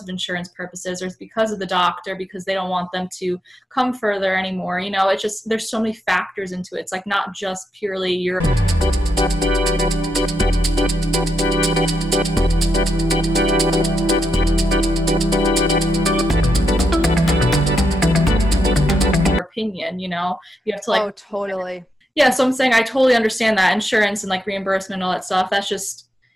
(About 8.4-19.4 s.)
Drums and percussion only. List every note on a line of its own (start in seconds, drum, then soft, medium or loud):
8.44 shaker soft
8.57 shaker soft
8.69 shaker medium
8.81 shaker soft
8.93 shaker soft
9.06 shaker soft
9.17 shaker medium
9.30 shaker soft
9.42 shaker soft
9.55 shaker soft
9.66 shaker medium
9.79 shaker soft
9.91 shaker soft
10.04 shaker soft
10.15 shaker medium
10.28 shaker soft
10.40 shaker soft
10.53 shaker soft
10.65 shaker medium
10.77 shaker soft
10.89 shaker medium
11.02 shaker soft
11.14 shaker medium
11.27 shaker soft
11.39 shaker soft
11.52 shaker soft
11.63 shaker medium
11.76 shaker soft
11.88 shaker soft
12.01 shaker soft
12.12 shaker medium
12.25 shaker soft
12.37 shaker soft
12.50 shaker soft
12.62 shaker medium
12.74 shaker soft
12.86 shaker medium
12.99 shaker soft
13.11 shaker medium
13.24 shaker soft
13.35 shaker soft
13.48 shaker soft
13.60 shaker medium
13.73 shaker soft
13.84 shaker medium
13.98 shaker soft
14.09 shaker medium
14.22 shaker soft
14.34 shaker soft
14.47 shaker soft
14.58 shaker medium
14.71 shaker soft
14.83 shaker soft
14.96 shaker soft
15.08 shaker medium
15.21 shaker soft
15.32 shaker soft
15.45 shaker soft
15.57 shaker medium
15.70 shaker soft
15.81 shaker soft
15.94 shaker soft
16.06 shaker medium
16.19 shaker soft
16.30 djembe tone medium
16.30 shaker soft
16.44 shaker soft
16.55 djembe tone medium
16.55 shaker medium
16.68 shaker soft
16.79 djembe tone medium
16.79 shaker soft
16.93 shaker soft
17.04 djembe tone medium
17.04 shaker medium
17.17 shaker soft
17.28 djembe slap medium
17.28 djembe tone medium
17.28 shaker soft
17.42 shaker soft
17.52 djembe slap medium
17.52 djembe tone medium
17.52 shaker medium
17.67 shaker soft
17.78 djembe tone medium
17.78 shaker soft
17.91 shaker soft
18.02 djembe tone medium
18.02 shaker medium
18.16 shaker soft
18.27 djembe tone medium
18.27 shaker soft
18.40 shaker soft
18.52 djembe tone medium
18.52 shaker medium
18.65 shaker soft
18.76 djembe tone medium
18.76 shaker soft
18.89 djembe slap medium
18.89 shaker soft
19.01 djembe tone medium
19.01 shaker medium
19.14 shaker soft
19.25 djembe tone medium
19.25 shaker soft